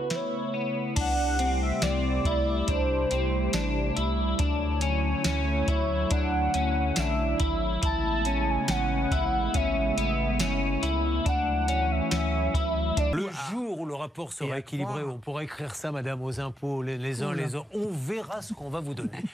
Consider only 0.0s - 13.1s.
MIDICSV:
0, 0, Header, 1, 6, 480
1, 0, Start_track
1, 0, Tempo, 857143
1, 542, Time_signature, 4, 2, 24, 8
1, 7353, End_track
2, 0, Start_track
2, 0, Title_t, "Soft synth lead"
2, 0, Program_c, 0, 80
2, 0, Note_on_c, 0, 71, 87
2, 84, Note_on_c, 0, 73, 86
2, 93, Note_off_c, 0, 71, 0
2, 433, Note_off_c, 0, 73, 0
2, 558, Note_on_c, 0, 78, 113
2, 887, Note_off_c, 0, 78, 0
2, 910, Note_on_c, 0, 76, 92
2, 1018, Note_off_c, 0, 76, 0
2, 1024, Note_on_c, 0, 74, 103
2, 1506, Note_on_c, 0, 72, 93
2, 1514, Note_off_c, 0, 74, 0
2, 2224, Note_off_c, 0, 72, 0
2, 3192, Note_on_c, 0, 73, 87
2, 3410, Note_off_c, 0, 73, 0
2, 3429, Note_on_c, 0, 78, 102
2, 3913, Note_on_c, 0, 76, 99
2, 3922, Note_off_c, 0, 78, 0
2, 4267, Note_off_c, 0, 76, 0
2, 4394, Note_on_c, 0, 81, 117
2, 4762, Note_on_c, 0, 80, 102
2, 4771, Note_off_c, 0, 81, 0
2, 4872, Note_on_c, 0, 78, 106
2, 4881, Note_off_c, 0, 80, 0
2, 5356, Note_on_c, 0, 76, 92
2, 5364, Note_off_c, 0, 78, 0
2, 6069, Note_off_c, 0, 76, 0
2, 6316, Note_on_c, 0, 78, 113
2, 6672, Note_on_c, 0, 76, 103
2, 6680, Note_off_c, 0, 78, 0
2, 7272, Note_on_c, 0, 74, 90
2, 7281, Note_off_c, 0, 76, 0
2, 7353, Note_off_c, 0, 74, 0
2, 7353, End_track
3, 0, Start_track
3, 0, Title_t, "Clean electric guitar"
3, 0, Program_c, 1, 27
3, 0, Note_on_c, 1, 66, 65
3, 57, Note_off_c, 1, 66, 0
3, 59, Note_on_c, 1, 64, 67
3, 300, Note_off_c, 1, 64, 0
3, 301, Note_on_c, 1, 59, 61
3, 536, Note_off_c, 1, 59, 0
3, 538, Note_on_c, 1, 62, 102
3, 778, Note_off_c, 1, 62, 0
3, 780, Note_on_c, 1, 60, 85
3, 1017, Note_off_c, 1, 60, 0
3, 1024, Note_on_c, 1, 60, 92
3, 1263, Note_off_c, 1, 60, 0
3, 1265, Note_on_c, 1, 64, 81
3, 1503, Note_off_c, 1, 64, 0
3, 1503, Note_on_c, 1, 62, 88
3, 1740, Note_off_c, 1, 62, 0
3, 1742, Note_on_c, 1, 60, 83
3, 1980, Note_off_c, 1, 60, 0
3, 1982, Note_on_c, 1, 62, 85
3, 2220, Note_on_c, 1, 64, 78
3, 2222, Note_off_c, 1, 62, 0
3, 2460, Note_on_c, 1, 62, 96
3, 2461, Note_off_c, 1, 64, 0
3, 2697, Note_off_c, 1, 62, 0
3, 2699, Note_on_c, 1, 61, 88
3, 2935, Note_off_c, 1, 61, 0
3, 2942, Note_on_c, 1, 61, 94
3, 3181, Note_on_c, 1, 64, 84
3, 3182, Note_off_c, 1, 61, 0
3, 3421, Note_off_c, 1, 64, 0
3, 3422, Note_on_c, 1, 62, 89
3, 3661, Note_off_c, 1, 62, 0
3, 3663, Note_on_c, 1, 61, 87
3, 3901, Note_off_c, 1, 61, 0
3, 3903, Note_on_c, 1, 62, 84
3, 4142, Note_off_c, 1, 62, 0
3, 4142, Note_on_c, 1, 64, 79
3, 4377, Note_off_c, 1, 64, 0
3, 4384, Note_on_c, 1, 64, 103
3, 4623, Note_off_c, 1, 64, 0
3, 4625, Note_on_c, 1, 61, 90
3, 4859, Note_off_c, 1, 61, 0
3, 4866, Note_on_c, 1, 61, 94
3, 5104, Note_off_c, 1, 61, 0
3, 5106, Note_on_c, 1, 64, 87
3, 5344, Note_off_c, 1, 64, 0
3, 5346, Note_on_c, 1, 61, 95
3, 5584, Note_off_c, 1, 61, 0
3, 5586, Note_on_c, 1, 59, 86
3, 5823, Note_off_c, 1, 59, 0
3, 5825, Note_on_c, 1, 61, 91
3, 6064, Note_off_c, 1, 61, 0
3, 6064, Note_on_c, 1, 64, 81
3, 6303, Note_off_c, 1, 64, 0
3, 6304, Note_on_c, 1, 62, 103
3, 6541, Note_off_c, 1, 62, 0
3, 6543, Note_on_c, 1, 61, 92
3, 6776, Note_off_c, 1, 61, 0
3, 6783, Note_on_c, 1, 61, 89
3, 7022, Note_off_c, 1, 61, 0
3, 7025, Note_on_c, 1, 64, 77
3, 7263, Note_off_c, 1, 64, 0
3, 7263, Note_on_c, 1, 62, 94
3, 7353, Note_off_c, 1, 62, 0
3, 7353, End_track
4, 0, Start_track
4, 0, Title_t, "Analog synth pad"
4, 0, Program_c, 2, 89
4, 0, Note_on_c, 2, 49, 72
4, 0, Note_on_c, 2, 57, 69
4, 0, Note_on_c, 2, 59, 69
4, 0, Note_on_c, 2, 64, 67
4, 0, Note_on_c, 2, 71, 80
4, 518, Note_off_c, 2, 49, 0
4, 518, Note_off_c, 2, 59, 0
4, 518, Note_off_c, 2, 64, 0
4, 518, Note_off_c, 2, 71, 0
4, 525, Note_off_c, 2, 57, 0
4, 542, Note_on_c, 2, 57, 74
4, 543, Note_on_c, 2, 48, 79
4, 543, Note_on_c, 2, 64, 72
4, 543, Note_on_c, 2, 67, 87
4, 545, Note_on_c, 2, 55, 73
4, 2443, Note_off_c, 2, 48, 0
4, 2443, Note_off_c, 2, 57, 0
4, 2443, Note_off_c, 2, 64, 0
4, 2443, Note_off_c, 2, 67, 0
4, 2444, Note_off_c, 2, 55, 0
4, 2455, Note_on_c, 2, 73, 73
4, 2456, Note_on_c, 2, 64, 84
4, 2458, Note_on_c, 2, 54, 79
4, 2458, Note_on_c, 2, 57, 77
4, 2459, Note_on_c, 2, 50, 85
4, 4359, Note_off_c, 2, 73, 0
4, 4360, Note_off_c, 2, 54, 0
4, 4361, Note_off_c, 2, 50, 0
4, 4361, Note_off_c, 2, 57, 0
4, 4384, Note_on_c, 2, 56, 73
4, 4385, Note_on_c, 2, 59, 73
4, 4386, Note_on_c, 2, 49, 79
4, 4390, Note_on_c, 2, 57, 73
4, 6276, Note_off_c, 2, 64, 0
4, 6284, Note_off_c, 2, 56, 0
4, 6284, Note_off_c, 2, 59, 0
4, 6285, Note_off_c, 2, 49, 0
4, 6306, Note_on_c, 2, 54, 72
4, 6306, Note_on_c, 2, 64, 89
4, 6307, Note_on_c, 2, 52, 83
4, 7353, Note_off_c, 2, 52, 0
4, 7353, Note_off_c, 2, 54, 0
4, 7353, Note_off_c, 2, 57, 0
4, 7353, Note_off_c, 2, 64, 0
4, 7353, End_track
5, 0, Start_track
5, 0, Title_t, "Sub bass"
5, 0, Program_c, 3, 38
5, 540, Note_on_c, 3, 36, 118
5, 963, Note_off_c, 3, 36, 0
5, 1018, Note_on_c, 3, 36, 106
5, 1231, Note_off_c, 3, 36, 0
5, 1258, Note_on_c, 3, 36, 107
5, 1471, Note_off_c, 3, 36, 0
5, 1500, Note_on_c, 3, 36, 107
5, 1712, Note_off_c, 3, 36, 0
5, 1742, Note_on_c, 3, 36, 100
5, 1953, Note_off_c, 3, 36, 0
5, 1978, Note_on_c, 3, 33, 100
5, 2191, Note_off_c, 3, 33, 0
5, 2223, Note_on_c, 3, 36, 94
5, 2433, Note_off_c, 3, 36, 0
5, 2460, Note_on_c, 3, 38, 116
5, 2883, Note_off_c, 3, 38, 0
5, 2940, Note_on_c, 3, 38, 102
5, 3152, Note_off_c, 3, 38, 0
5, 3178, Note_on_c, 3, 38, 102
5, 3391, Note_off_c, 3, 38, 0
5, 3421, Note_on_c, 3, 38, 102
5, 3632, Note_off_c, 3, 38, 0
5, 3664, Note_on_c, 3, 38, 96
5, 3874, Note_off_c, 3, 38, 0
5, 3905, Note_on_c, 3, 35, 98
5, 4115, Note_off_c, 3, 35, 0
5, 4144, Note_on_c, 3, 32, 107
5, 4354, Note_off_c, 3, 32, 0
5, 4382, Note_on_c, 3, 33, 113
5, 4804, Note_off_c, 3, 33, 0
5, 4864, Note_on_c, 3, 33, 112
5, 5074, Note_off_c, 3, 33, 0
5, 5102, Note_on_c, 3, 33, 92
5, 5313, Note_off_c, 3, 33, 0
5, 5344, Note_on_c, 3, 33, 109
5, 5554, Note_off_c, 3, 33, 0
5, 5583, Note_on_c, 3, 33, 97
5, 5821, Note_on_c, 3, 30, 100
5, 5829, Note_off_c, 3, 33, 0
5, 6032, Note_off_c, 3, 30, 0
5, 6062, Note_on_c, 3, 37, 94
5, 6273, Note_off_c, 3, 37, 0
5, 6304, Note_on_c, 3, 38, 115
5, 6725, Note_off_c, 3, 38, 0
5, 6784, Note_on_c, 3, 38, 96
5, 6994, Note_off_c, 3, 38, 0
5, 7021, Note_on_c, 3, 38, 107
5, 7232, Note_off_c, 3, 38, 0
5, 7263, Note_on_c, 3, 38, 116
5, 7353, Note_off_c, 3, 38, 0
5, 7353, End_track
6, 0, Start_track
6, 0, Title_t, "Drums"
6, 57, Note_on_c, 9, 42, 55
6, 60, Note_on_c, 9, 38, 90
6, 113, Note_off_c, 9, 42, 0
6, 116, Note_off_c, 9, 38, 0
6, 540, Note_on_c, 9, 42, 74
6, 540, Note_on_c, 9, 49, 98
6, 541, Note_on_c, 9, 36, 112
6, 596, Note_off_c, 9, 42, 0
6, 596, Note_off_c, 9, 49, 0
6, 597, Note_off_c, 9, 36, 0
6, 779, Note_on_c, 9, 42, 55
6, 835, Note_off_c, 9, 42, 0
6, 1019, Note_on_c, 9, 42, 75
6, 1019, Note_on_c, 9, 54, 56
6, 1020, Note_on_c, 9, 38, 112
6, 1075, Note_off_c, 9, 42, 0
6, 1075, Note_off_c, 9, 54, 0
6, 1076, Note_off_c, 9, 38, 0
6, 1258, Note_on_c, 9, 36, 103
6, 1262, Note_on_c, 9, 42, 57
6, 1314, Note_off_c, 9, 36, 0
6, 1318, Note_off_c, 9, 42, 0
6, 1500, Note_on_c, 9, 36, 95
6, 1500, Note_on_c, 9, 42, 77
6, 1556, Note_off_c, 9, 36, 0
6, 1556, Note_off_c, 9, 42, 0
6, 1740, Note_on_c, 9, 42, 56
6, 1796, Note_off_c, 9, 42, 0
6, 1977, Note_on_c, 9, 42, 67
6, 1980, Note_on_c, 9, 38, 113
6, 1980, Note_on_c, 9, 54, 75
6, 2033, Note_off_c, 9, 42, 0
6, 2036, Note_off_c, 9, 38, 0
6, 2036, Note_off_c, 9, 54, 0
6, 2221, Note_on_c, 9, 42, 49
6, 2277, Note_off_c, 9, 42, 0
6, 2458, Note_on_c, 9, 42, 75
6, 2460, Note_on_c, 9, 36, 116
6, 2514, Note_off_c, 9, 42, 0
6, 2516, Note_off_c, 9, 36, 0
6, 2694, Note_on_c, 9, 42, 58
6, 2750, Note_off_c, 9, 42, 0
6, 2937, Note_on_c, 9, 42, 70
6, 2937, Note_on_c, 9, 54, 58
6, 2938, Note_on_c, 9, 38, 116
6, 2993, Note_off_c, 9, 42, 0
6, 2993, Note_off_c, 9, 54, 0
6, 2994, Note_off_c, 9, 38, 0
6, 3178, Note_on_c, 9, 36, 107
6, 3180, Note_on_c, 9, 42, 55
6, 3234, Note_off_c, 9, 36, 0
6, 3236, Note_off_c, 9, 42, 0
6, 3419, Note_on_c, 9, 42, 79
6, 3421, Note_on_c, 9, 36, 94
6, 3475, Note_off_c, 9, 42, 0
6, 3477, Note_off_c, 9, 36, 0
6, 3662, Note_on_c, 9, 42, 58
6, 3718, Note_off_c, 9, 42, 0
6, 3897, Note_on_c, 9, 42, 74
6, 3900, Note_on_c, 9, 38, 112
6, 3900, Note_on_c, 9, 54, 76
6, 3953, Note_off_c, 9, 42, 0
6, 3956, Note_off_c, 9, 38, 0
6, 3956, Note_off_c, 9, 54, 0
6, 4142, Note_on_c, 9, 42, 50
6, 4143, Note_on_c, 9, 36, 98
6, 4198, Note_off_c, 9, 42, 0
6, 4199, Note_off_c, 9, 36, 0
6, 4383, Note_on_c, 9, 36, 116
6, 4383, Note_on_c, 9, 42, 73
6, 4439, Note_off_c, 9, 36, 0
6, 4439, Note_off_c, 9, 42, 0
6, 4621, Note_on_c, 9, 42, 56
6, 4677, Note_off_c, 9, 42, 0
6, 4861, Note_on_c, 9, 42, 70
6, 4861, Note_on_c, 9, 54, 62
6, 4862, Note_on_c, 9, 38, 123
6, 4917, Note_off_c, 9, 42, 0
6, 4917, Note_off_c, 9, 54, 0
6, 4918, Note_off_c, 9, 38, 0
6, 5102, Note_on_c, 9, 36, 107
6, 5105, Note_on_c, 9, 42, 54
6, 5158, Note_off_c, 9, 36, 0
6, 5161, Note_off_c, 9, 42, 0
6, 5344, Note_on_c, 9, 42, 81
6, 5345, Note_on_c, 9, 36, 99
6, 5400, Note_off_c, 9, 42, 0
6, 5401, Note_off_c, 9, 36, 0
6, 5587, Note_on_c, 9, 42, 56
6, 5643, Note_off_c, 9, 42, 0
6, 5821, Note_on_c, 9, 42, 74
6, 5824, Note_on_c, 9, 38, 111
6, 5824, Note_on_c, 9, 54, 75
6, 5877, Note_off_c, 9, 42, 0
6, 5880, Note_off_c, 9, 38, 0
6, 5880, Note_off_c, 9, 54, 0
6, 6064, Note_on_c, 9, 42, 52
6, 6120, Note_off_c, 9, 42, 0
6, 6304, Note_on_c, 9, 36, 121
6, 6306, Note_on_c, 9, 42, 70
6, 6360, Note_off_c, 9, 36, 0
6, 6362, Note_off_c, 9, 42, 0
6, 6542, Note_on_c, 9, 42, 58
6, 6598, Note_off_c, 9, 42, 0
6, 6784, Note_on_c, 9, 42, 71
6, 6784, Note_on_c, 9, 54, 59
6, 6785, Note_on_c, 9, 38, 114
6, 6840, Note_off_c, 9, 42, 0
6, 6840, Note_off_c, 9, 54, 0
6, 6841, Note_off_c, 9, 38, 0
6, 7022, Note_on_c, 9, 36, 107
6, 7027, Note_on_c, 9, 42, 60
6, 7078, Note_off_c, 9, 36, 0
6, 7083, Note_off_c, 9, 42, 0
6, 7263, Note_on_c, 9, 36, 102
6, 7264, Note_on_c, 9, 42, 83
6, 7319, Note_off_c, 9, 36, 0
6, 7320, Note_off_c, 9, 42, 0
6, 7353, End_track
0, 0, End_of_file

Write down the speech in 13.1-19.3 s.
Le jour où le rapport Sera équilibré, croire. on pourra écrire ça, madame, aux impôts, les, les uns, les autres. On verra ce qu'on va vous donner.